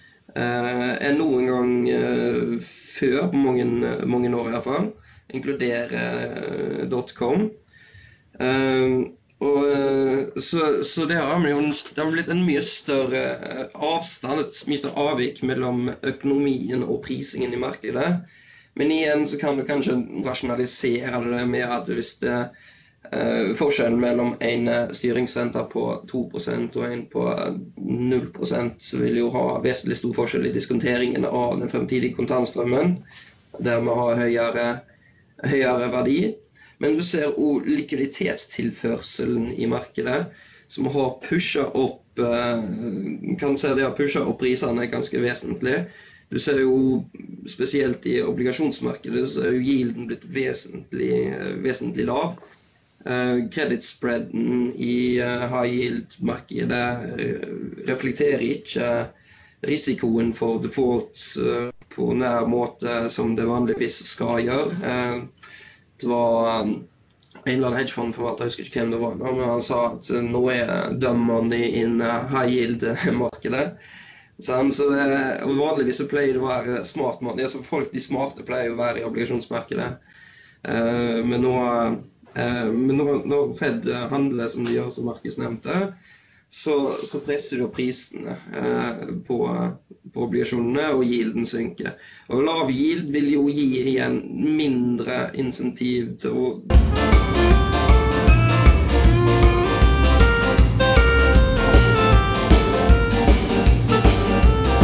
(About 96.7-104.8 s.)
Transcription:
96.74 upright bass D2, kick, closed hi-hat
96.92 tonewheel organ D4, alto saxophone G#4, closed hi-hat
96.96 clean electric guitar F3 A3 D4 F4, tonewheel organ F4 A4 D5, alto saxophone A4
97.12 upright bass F2, alto saxophone G4, kick, cross-stick, closed hi-hat
97.33 upright bass C2, clean electric guitar F3 A3 D4 F4, tonewheel organ D4 F4 A4 D5, alto saxophone F4, closed hi-hat
97.50 upright bass D2, alto saxophone G4, kick, closed hi-hat
97.72 clean electric guitar F3 A3 D4 F4, tonewheel organ D4 F4 A4 D5, closed hi-hat
97.89 upright bass C2, tonewheel organ A4 D5, alto saxophone A4, kick, cross-stick, closed hi-hat
98.10 clean electric guitar F3 A3 D4 F4, tonewheel organ D4 F4 A4 D5, closed hi-hat
98.27 upright bass A#1, alto saxophone E4, kick, closed hi-hat
98.48 clean electric guitar F3 A#3 D4 F4, tonewheel organ D4 F4 A#4 D5, closed hi-hat
98.65 upright bass D2, kick, cross-stick, closed hi-hat
98.87 upright bass C2, clean electric guitar F3 A#3, tonewheel organ D4 F4 A#4 D5, closed hi-hat
98.91 clean electric guitar D4 F4
99.03 upright bass A#1, alto saxophone F4, kick, closed hi-hat
99.26 clean electric guitar F3 A#3 D4 F4, tonewheel organ D4 F4 A#4 D5, closed hi-hat
99.43 upright bass G1, kick, cross-stick, closed hi-hat
99.64 clean electric guitar F3 A#3 D4 F4, tonewheel organ D4 F4 A#4 D5, alto saxophone G4, closed hi-hat
99.82 upright bass C2, kick, closed hi-hat
100.03 clean electric guitar G3 C4 E4 G4, tonewheel organ C4 E4 G4 C5, closed hi-hat
100.20 upright bass G1, alto saxophone A#4, kick, cross-stick, closed hi-hat
100.41 clean electric guitar G3 C4 E4 G4, tonewheel organ C4 E4 G4 C5, closed hi-hat
100.57 upright bass A#1, kick, closed hi-hat
100.80 clean electric guitar G3 C4 E4 G4, tonewheel organ C4 E4 G4 C5, alto saxophone C5, closed hi-hat
100.96 upright bass C2, alto saxophone A#4, kick, cross-stick, closed hi-hat
101.18 clean electric guitar G3 C4 E4 G4, tonewheel organ C4 E4 G4 C5, closed hi-hat
101.34 upright bass F1, alto saxophone C5, kick, closed hi-hat
101.56 clean electric guitar F3 A3 C4 F4, tonewheel organ C4 F4 A4 C5, alto saxophone A#4, closed hi-hat
101.73 upright bass A#1, kick, snare, closed hi-hat
101.95 upright bass A1, clean electric guitar F3 A3 C4 F4, tonewheel organ C4 F4 A4 C5, alto saxophone A4, closed hi-hat
102.12 upright bass G1, alto saxophone G4, kick, closed hi-hat
102.33 clean electric guitar F3 A3 C4 F4, tonewheel organ C4 F4 A4 C5, closed hi-hat
102.50 upright bass F1, alto saxophone A4, kick, snare, closed hi-hat
102.72 upright bass C2, clean electric guitar F3 A3 C4 F4, tonewheel organ C4 F4 A4 C5, closed hi-hat
102.89 upright bass G1, alto saxophone A#4, kick, closed hi-hat
103.10 clean electric guitar G3 A#3 D4 G4, tonewheel organ A#3 D4 G4 A#4, closed hi-hat
103.27 upright bass F1, kick, snare, closed hi-hat
103.49 upright bass G1, clean electric guitar G3 A#3 D4 G4, tonewheel organ A#3 D4 G4 A#4, closed hi-hat
103.66 upright bass A#1, kick, closed hi-hat
103.88 clean electric guitar G3 A#3 D4 G4, tonewheel organ A#3 D4 G4 A#4, alto saxophone A4, closed hi-hat
104.04 upright bass G1, alto saxophone G4, tonewheel organ A#4, muted clean electric guitar stroke, kick, snare, closed hi-hat
104.25 clean electric guitar G3 A#3 D4 G4, tonewheel organ A#3 D4 G4 A#4, open hi-hat
104.42 upright bass C2, alto saxophone A4, kick, closed hi-hat
104.64 clean electric guitar E3 A#3 C4 G4, tonewheel organ C4 E4 G4 A#4, alto saxophone G4, closed hi-hat
104.81 closed hi-hat

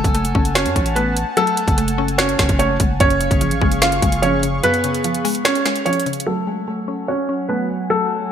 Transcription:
Already playing: synth pluck F#3 G#3, felt piano A3 A4, analog synth pad F#5 G#5 A5
0.04 808-style bass F#1, kick, closed hi-hat
0.15 synth pluck A3, closed hi-hat
0.25 closed hi-hat
0.35 808-style bass F#1, synth pluck C#4, kick
0.45 closed hi-hat
0.55 felt piano C#4 C#5, synth pluck F#4, finger snap, snare, closed hi-hat
0.66 808-style bass F#2, closed hi-hat
0.76 808-style bass A1, synth pluck C#4, kick, closed hi-hat
0.86 closed hi-hat
0.95 synth pluck A3, felt piano B3 B4, closed hi-hat
1.17 closed hi-hat
1.37 synth pluck F#3, felt piano A3 A4, closed hi-hat
1.47 closed hi-hat
1.57 closed hi-hat
1.68 808-style bass F#1, kick, closed hi-hat
1.78 synth pluck A3, closed hi-hat
1.88 closed hi-hat
1.98 synth pluck C#4
2.08 closed hi-hat
2.18 felt piano C#4 C#5, synth pluck F#4, finger snap, snare, closed hi-hat
2.29 closed hi-hat
2.39 808-style bass F#1, synth pluck C#4, finger snap, kick, snare, closed hi-hat
2.49 808-style bass F#1, kick, closed hi-hat
2.59 synth pluck A3, felt piano C#4 C#5, closed hi-hat
2.80 808-style bass F#1, synth pluck G#3, kick, closed hi-hat
3.00 808-style bass F#1, synth pluck F#2, felt piano C#4 C#5, analog synth pad G#4 F5 C#6, kick, closed hi-hat
3.10 closed hi-hat
3.21 synth pluck C#3, closed hi-hat
3.31 808-style bass F#1, kick, closed hi-hat
3.41 synth pluck F3, closed hi-hat
3.51 808-style bass A1, closed hi-hat
3.61 808-style bass F#1, synth pluck G#3, kick
3.72 closed hi-hat
3.82 synth pluck C#4, felt piano F4 F5, finger snap, snare, closed hi-hat
3.92 closed hi-hat
4.02 808-style bass F#1, synth pluck G#3, kick, closed hi-hat
4.12 closed hi-hat
4.22 synth pluck F3, felt piano C#4 C#5, closed hi-hat
4.43 synth pluck C#3, closed hi-hat
4.63 synth pluck F#2, felt piano B3 B4, closed hi-hat
4.74 closed hi-hat
4.84 synth pluck C#3, closed hi-hat
4.95 closed hi-hat
5.04 synth pluck F3, closed hi-hat
5.14 closed hi-hat
5.25 synth pluck G#3, open hi-hat
5.35 closed hi-hat
5.45 synth pluck C#4, felt piano C#4 C#5, finger snap, snare, closed hi-hat
5.55 closed hi-hat
5.66 synth pluck G#3, finger snap, snare, closed hi-hat
5.76 closed hi-hat
5.86 synth pluck F3, felt piano C#4 C#5, closed hi-hat
5.93 closed hi-hat
6.00 closed hi-hat
6.06 synth pluck C#3, closed hi-hat
6.13 closed hi-hat
6.20 closed hi-hat
6.27 analog synth pad F#3 F#5 G#5, synth pluck F#3, felt piano A3 A4
6.47 synth pluck G#3
6.68 synth pluck A3
6.88 synth pluck C#4
7.08 felt piano C#4 C#5, synth pluck F#4
7.29 synth pluck C#4
7.49 synth pluck A3, felt piano B3 B4
7.90 synth pluck F#3, felt piano A3 A4

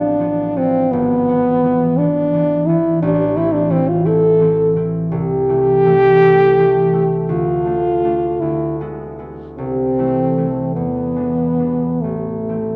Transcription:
Already playing: harp A1 F3 A3 B3, french horn D4
0.20 harp F3 B3
0.56 harp F3 B3, french horn C4
0.91 harp G#1, french horn B3
1.28 harp E3 B3
1.64 harp E3 B3
1.98 harp E3 B3, french horn D4
2.33 harp E3 B3
2.66 harp E3 B3, french horn E4
3.02 harp A1, french horn D4
3.36 harp E3 C4 E4, french horn E4
3.53 french horn D4
3.70 harp E3 C4 E4, french horn C4
3.89 french horn F4
4.05 harp E3 C4 E4, french horn A4
4.39 harp E3 C4
4.44 harp E4
4.76 harp E3 C4 E4
5.12 harp C2, french horn G4
5.49 harp E3 A3 E4
5.86 harp E3 A3 E4
6.22 harp E3 A3 E4
6.58 harp E3 A3 E4
6.93 harp E3 A3 E4
7.29 harp D2, french horn F4
7.66 harp A3 D4
8.05 harp A3 D4
8.41 harp D2, french horn E4
8.81 harp G#3 B3 E4
9.19 harp G#3 B3 E4
9.58 harp C2, french horn C4
9.98 harp E3 A3 E4
10.37 harp E3 A3 E4
10.75 harp E2, french horn B3
11.16 harp E3 G#3 D4
11.59 harp E3 G#3 D4
12.02 harp A1, french horn A3
12.49 harp E3 A3 C4

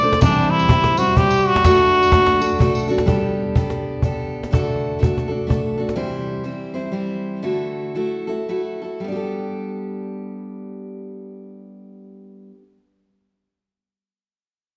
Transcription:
Already playing: trombone D5
0.02 steel-string acoustic guitar D4 A4 C5
0.13 cajon slap
0.21 steel-string acoustic guitar C3 E3 G3 C4 E4 C5, trombone D4, cajon bass, tambourine
0.51 trombone E4, cajon slap
0.59 cajon slap, tambourine
0.68 steel-string acoustic guitar G3 C4 E4 C5, cajon bass
0.83 cajon slap, tambourine
0.97 steel-string acoustic guitar G3 C4 E4 C5, trombone F#4, tambourine
1.07 tambourine
1.16 steel-string acoustic guitar G3 C4 E4 C5, trombone G4, cajon bass
1.31 cajon slap, tambourine
1.47 trombone F#4
1.56 cajon slap
1.64 steel-string acoustic guitar D3 A3 D4 F#4 A4, cajon bass, cajon slap, tambourine
1.79 cajon slap
1.95 cajon slap
2.03 cajon slap, tambourine
2.11 steel-string acoustic guitar A3 D4 F#4 A4, cajon bass, cajon slap
2.26 cajon slap, tambourine
2.40 steel-string acoustic guitar D4 F#4 A4, tambourine
2.59 steel-string acoustic guitar A3 D4 F#4 A4, cajon bass, tambourine
2.75 tambourine
2.88 steel-string acoustic guitar D4 F#4 A4, tambourine
2.98 cajon slap
3.06 steel-string acoustic guitar G3 B3 D4 G4 A4, cajon bass
3.23 cajon slap
3.38 cajon slap
3.55 steel-string acoustic guitar B3 D4 G4 A4, cajon bass
3.70 cajon slap
4.02 steel-string acoustic guitar B3 D4 G4 A4, cajon bass
4.18 cajon slap
4.43 cajon slap
4.51 steel-string acoustic guitar D3 A3 D4 F#4 A4, cajon bass
4.69 cajon slap
4.84 cajon slap
4.99 steel-string acoustic guitar A3 D4 F#4 A4
5.03 cajon bass
5.18 cajon slap
5.28 steel-string acoustic guitar D4 F#4 A4
5.47 steel-string acoustic guitar A3 D4 F#4 A4, cajon bass
5.64 cajon slap
5.77 steel-string acoustic guitar D4 F#4 A4
5.89 cajon slap
5.95 steel-string acoustic guitar C3 E3 G3 C4 E4 C5
6.44 steel-string acoustic guitar G3 C4 E4 C5
6.74 steel-string acoustic guitar G3 C4 E4 C5
6.92 steel-string acoustic guitar G3 C4 E4 C5
7.42 steel-string acoustic guitar D3 A3 E4 F#4 A4
7.95 steel-string acoustic guitar A3 E4 F#4 A4
8.27 steel-string acoustic guitar E4 F#4 A4
8.49 steel-string acoustic guitar A3 E4 F#4 A4
8.82 steel-string acoustic guitar E4 F#4 A4
9.00 steel-string acoustic guitar G3
9.04 steel-string acoustic guitar B3
9.08 steel-string acoustic guitar D4 G4
9.15 steel-string acoustic guitar A4

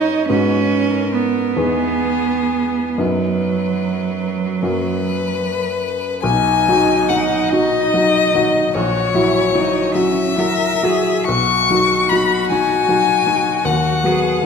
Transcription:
Already playing: grand piano G2 C#4 D#4 A#4, cello D#4, violin C#5
0.28 grand piano G#2 B3 D#4 F#4, cello C#4, violin B4
0.91 violin A#4
1.14 cello B3
1.57 grand piano E2 B3 D#4 G#4, violin G#4
2.98 grand piano F#2 B3 D#4 F#4, cello F#3, violin B4
4.62 grand piano F#2 A#3 C#4 F#4, violin B4
6.23 grand piano B1, cello D#4, violin G#5
6.68 grand piano F#3 D#4 F#4
7.09 grand piano F#3 D#4 F#4, violin F#5
7.49 grand piano F#3 D#4 F#4, violin D#5
7.94 grand piano F#3 D#4 F#4
8.35 grand piano F#3 D#4 F#4
8.74 grand piano A#1, cello F#4, violin C#5
9.14 grand piano F#3 E4 F#4, cello E4
9.55 grand piano F#3 E4 F#4, cello D#4
9.94 grand piano F#3 E4 F#4, cello C#4, violin E5
10.38 grand piano F#3 E4 F#4, cello A#4
10.83 grand piano F#3 E4 F#4, cello G#4
11.27 grand piano B1, cello F#4, violin C#6
11.70 grand piano F#3 D#4 F#4
12.10 grand piano F#3 D#4 F#4, violin B5
12.50 grand piano F#3 D#4 F#4, violin G#5
12.88 grand piano F#3 D#4 F#4
13.26 grand piano F#3 D#4 F#4
13.65 grand piano D#2, cello F#4, violin F#5
14.04 grand piano F#3 B3 F#4, cello G#4

